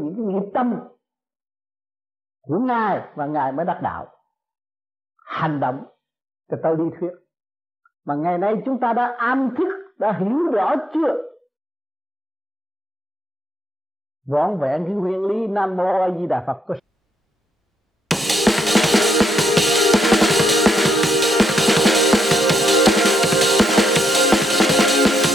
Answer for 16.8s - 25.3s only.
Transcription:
18.10 25.34 F5 medium
18.10 25.34 F6 medium
18.10 kick loud
18.10 open hi-hat medium
18.29 open hi-hat medium
18.47 snare loud
18.47 open hi-hat medium
18.58 kick medium
18.66 19.55 D#4 medium
18.66 19.55 G4 medium
18.66 19.55 G#4 medium
18.66 19.55 A#4 medium
18.66 open hi-hat medium
18.75 snare soft
18.84 kick medium
18.84 open hi-hat medium
18.94 snare soft
19.02 open hi-hat medium
19.20 snare loud
19.20 open hi-hat medium
19.38 kick medium
19.38 open hi-hat medium
19.57 kick loud
19.57 open hi-hat medium
19.75 open hi-hat medium
19.93 snare loud
19.93 open hi-hat medium
20.03 snare medium
20.12 21.01 D#4 medium
20.12 21.01 G4 medium
20.12 21.02 G#4 medium
20.12 21.01 A#4 medium
20.12 snare loud
20.12 open hi-hat medium
20.21 snare medium
20.21 open hi-hat medium
20.30 kick loud
20.30 open hi-hat medium
20.39 kick loud
20.49 open hi-hat medium
20.66 snare loud
20.66 open hi-hat medium
20.77 snare soft
20.85 kick medium
20.85 open hi-hat medium
21.03 kick loud
21.03 open hi-hat medium
21.22 open hi-hat medium
21.40 snare loud
21.40 open hi-hat medium
21.49 kick medium
21.58 22.48 D#4 medium
21.58 22.48 G4 medium
21.58 22.48 A#4 medium
21.58 22.48 C5 loud
21.58 kick medium
21.58 open hi-hat medium
21.68 snare soft
21.77 kick loud
21.77 open hi-hat medium
21.85 snare soft
21.95 open hi-hat medium
22.13 snare loud
22.13 open hi-hat medium
22.31 kick medium
22.31 open hi-hat medium
22.49 kick loud
22.49 open hi-hat medium
22.68 open hi-hat medium
22.86 snare loud
22.86 open hi-hat medium
22.96 snare soft
23.04 23.67 D#4 medium
23.04 23.67 G4 medium
23.04 23.67 A#4 medium
23.04 23.67 C5 medium
23.04 snare soft
23.04 open hi-hat medium
23.23 kick loud
23.23 open hi-hat medium
23.32 kick medium
23.41 open hi-hat medium
23.59 snare loud
23.59 open hi-hat medium
23.69 snare soft
23.78 snare loud
23.78 open hi-hat medium
23.95 kick loud
23.95 open hi-hat medium
24.14 open hi-hat medium
24.32 snare loud
24.32 open hi-hat medium
24.42 kick medium
24.50 25.34 C#4 medium
24.50 25.34 F4 medium
24.50 25.34 G#4 medium
24.50 25.34 C5 medium
24.50 open hi-hat medium
24.60 snare medium
24.69 kick loud
24.69 open hi-hat medium
24.79 snare soft
24.88 open hi-hat medium
25.05 snare loud
25.05 open hi-hat medium
25.23 kick medium
25.23 open hi-hat medium

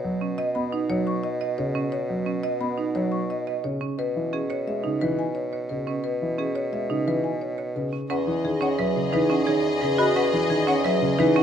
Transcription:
0.00 3.88 B2 medium
0.04 0.27 F#3 medium
0.21 0.44 C#4 soft
0.38 0.61 D#5 medium
0.55 0.78 B3 medium
0.55 0.78 B5 medium
0.72 0.95 D#4 medium
0.89 1.12 F#3 medium
0.89 1.12 C#5 medium
1.07 1.30 C#6 medium
1.24 1.47 D#5 medium
1.41 1.64 D#5 medium
1.58 1.81 C#3 medium
1.58 1.81 C#5 medium
1.75 1.98 C#4 medium
1.92 2.15 C#5 medium
2.10 2.32 F#3 medium
2.26 2.49 C#4 medium
2.43 2.66 D#5 medium
2.43 2.67 D#5 medium
2.61 2.84 B3 medium
2.61 2.84 B5 medium
2.78 3.01 D#4 soft
2.95 3.18 F#3 medium
2.95 3.18 C#5 medium
3.12 3.35 C#6 medium
3.30 3.53 D#5 medium
3.47 3.70 D#5 medium
3.64 3.87 C#3 medium
3.64 3.87 C#5 medium
3.81 4.04 C#4 medium
3.98 7.99 B2 soft
3.98 4.21 B4 medium
4.16 4.38 E3 medium
4.33 4.55 C#4 medium
4.33 4.55 G#4 medium
4.50 4.72 C#5 medium
4.50 4.73 C#5 medium
4.67 4.90 G#3 medium
4.67 4.90 E5 medium
4.84 5.07 C#3 soft
4.84 5.07 D#4 medium
5.01 5.24 E3 medium
5.01 5.24 B4 medium
5.19 5.41 G#5 soft
5.35 5.58 C#5 medium
5.53 5.75 C#5 soft
5.69 5.93 C#3 soft
5.69 5.92 B4 soft
5.87 6.10 C#4 medium
6.04 6.27 B4 medium
6.22 6.44 E3 soft
6.38 6.61 C#4 medium
6.38 6.61 G#4 medium
6.55 6.78 C#5 soft
6.55 6.78 C#5 medium
6.73 6.95 G#3 medium
6.73 6.95 E5 medium
6.90 7.12 C#3 medium
6.90 7.12 D#4 soft
7.07 7.30 E3 medium
7.07 7.30 B4 medium
7.24 7.47 G#5 soft
7.41 7.64 C#5 soft
7.58 7.81 C#5 medium
7.76 7.98 C#3 medium
7.76 7.98 B4 soft
7.93 8.09 C#4 soft
8.10 11.43 E2 medium
8.10 8.32 C#4 medium
8.10 11.43 G#4 medium
8.10 8.33 B4 medium
8.10 11.43 D#5 medium
8.10 8.16 F#5 medium
8.27 8.50 E3 medium
8.44 8.67 D#3 medium
8.44 8.67 G#4 medium
8.61 8.84 C#4 medium
8.61 8.84 C#5 medium
8.61 8.68 F#5 medium
8.79 9.01 F#3 medium
8.79 9.01 B4 medium
8.79 9.01 E5 medium
8.96 9.18 C#3 medium
9.13 9.35 E3 medium
9.13 9.35 D#4 medium
9.13 9.36 B4 medium
9.30 9.52 C#4 medium
9.30 9.53 F#5 medium
9.47 9.70 D#3 medium
9.47 9.69 G#4 medium
9.47 9.70 C#5 medium
9.81 10.04 C#3 medium
9.81 10.04 B4 medium
9.98 10.21 F#4 medium
9.98 10.21 D#5 medium
9.98 10.05 B5 medium
10.16 10.38 C#4 medium
10.16 10.38 B4 medium
10.16 10.22 F#5 medium
10.33 10.55 E3 medium
10.49 10.72 D#3 medium
10.49 10.73 G#4 medium
10.67 10.90 C#4 medium
10.67 10.90 C#5 medium
10.67 10.74 F#5 medium
10.84 11.07 F#3 medium
10.84 11.07 B4 medium
10.84 11.07 E5 medium
11.01 11.24 C#3 medium
11.19 11.41 E3 medium
11.19 11.41 D#4 medium
11.19 11.42 B4 medium
11.36 11.43 C#4 medium
11.36 11.43 F#5 medium

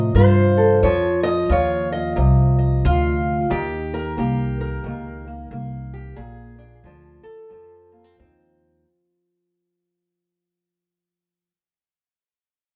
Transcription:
0.00 0.13 A2 medium
0.00 0.81 C3 medium
0.00 0.82 F3 medium
0.00 0.16 F4 medium
0.00 0.15 D#5 soft
0.15 0.80 G2 medium
0.15 0.80 F4 medium
0.15 0.83 C5 medium
0.57 0.80 A4 soft
0.83 1.48 F2 medium
0.83 3.51 F3 medium
0.83 1.23 C#5 medium
1.23 1.49 D#5 loud
1.49 2.14 D#2 medium
1.49 2.84 F4 medium
1.49 1.92 C#5 medium
1.92 2.15 D#5 medium
2.16 2.82 C2 medium
2.16 3.47 C3 medium
2.16 2.57 D#5 soft
2.58 3.48 D#5 soft
2.85 3.49 D2 medium
2.85 3.51 F4 loud
3.50 4.15 D#2 medium
3.50 4.84 D#3 medium
3.50 4.18 G4 loud
3.94 4.59 A#4 loud
4.17 4.82 C2 medium
4.17 4.84 A#3 medium
4.17 5.26 G4 medium
4.61 6.16 A#4 medium
4.84 5.49 C#2 medium
4.84 6.16 D#3 medium
4.84 5.26 A#3 soft
5.27 5.51 A#3 soft
5.51 6.16 C2 medium
5.51 6.58 A#3 medium
5.94 6.19 G4 medium
6.16 6.83 A#1 medium
6.16 7.48 A#2 medium
6.16 7.23 G#4 medium
6.58 6.85 D4 soft
6.84 7.22 D2 medium
6.84 7.48 F3 medium
6.84 7.49 D4 soft
7.23 8.17 A4 medium
7.49 8.16 F2 medium
7.49 11.51 F3 medium
7.49 7.91 C4 soft
7.92 8.04 A#3 soft
8.04 8.18 C4 soft
8.19 8.84 D#2 medium
8.19 8.83 C4 medium
8.19 8.83 D#4 soft

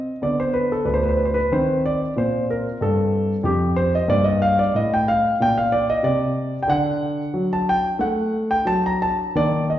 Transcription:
0.00 0.10 C4 soft
0.00 0.24 D#5 medium
0.22 0.75 D3 soft
0.22 1.48 B3 soft
0.22 0.40 D5 medium
0.40 0.56 C5 medium
0.53 0.71 B4 medium
0.72 0.89 A4 medium
0.85 1.38 D2 soft
0.85 0.95 B4 medium
0.94 1.03 C5 medium
1.03 1.12 B4 medium
1.09 1.18 C5 medium
1.17 1.26 B4 medium
1.25 1.34 C5 medium
1.34 1.53 B4 medium
1.52 2.04 D#3 medium
1.52 4.03 C4 soft
1.52 1.80 C5 medium
1.86 2.13 D5 medium
2.16 2.68 A#2 soft
2.16 2.45 C5 medium
2.50 2.77 A#4 medium
2.81 3.31 G2 medium
2.81 3.35 A4 medium
3.43 3.95 F2 medium
3.43 3.76 G4 medium
3.76 3.92 C5 medium
3.95 4.10 D#5 medium
4.08 4.61 G2 medium
4.08 6.64 A#3 soft
4.08 4.25 D5 medium
4.24 4.41 D#5 medium
4.42 4.58 F5 medium
4.59 4.75 D5 medium
4.74 5.26 A2 medium
4.74 4.92 D#5 medium
4.94 5.09 G5 medium
5.08 5.35 F5 medium
5.40 5.91 A#2 medium
5.40 5.57 G5 medium
5.58 5.72 F5 medium
5.72 5.88 D5 medium
5.90 6.05 D#5 medium
6.03 6.55 C3 medium
6.03 6.53 D5 medium
6.63 6.69 G5 medium
6.67 7.21 D3 medium
6.67 9.27 D4 soft
6.67 7.51 F#5 medium
7.34 7.87 F#3 medium
7.53 7.68 A5 medium
7.69 7.97 G5 medium
7.99 8.52 A3 medium
7.99 8.50 F#5 medium
8.51 8.66 G5 medium
8.65 9.19 F#3 medium
8.65 8.83 A5 medium
8.86 9.01 A#5 medium
9.02 9.34 A5 medium
9.35 9.79 D#3 medium
9.35 9.79 A#3 soft
9.35 9.64 D5 medium
9.70 9.79 D#5 medium

